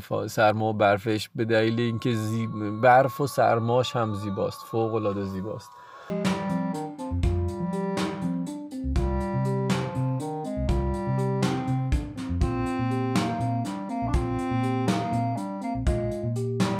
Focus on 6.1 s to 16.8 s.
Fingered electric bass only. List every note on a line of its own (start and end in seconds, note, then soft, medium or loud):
6.10 6.40 F3 medium
6.49 6.70 F3 medium
7.11 7.21 F2 medium
7.23 7.44 F2 medium
7.60 8.12 F3 medium
8.22 8.43 F3 medium
8.84 8.94 C#2 medium
8.96 9.17 C2 medium
9.33 9.85 C3 medium
9.96 10.16 C3 medium
10.57 10.67 C2 medium
10.69 10.89 C2 medium
11.07 11.58 C3 medium
11.67 11.88 C3 medium
12.29 12.39 F2 medium
12.41 12.62 A#1 medium
12.79 13.31 A#2 medium
13.40 13.61 A#2 medium
14.02 14.12 A#1 medium
14.14 14.35 A#1 medium
14.51 15.03 A#2 medium
15.12 15.33 A#2 medium
15.75 15.85 A#1 medium
15.87 16.08 A#1 medium
16.23 16.76 A#2 medium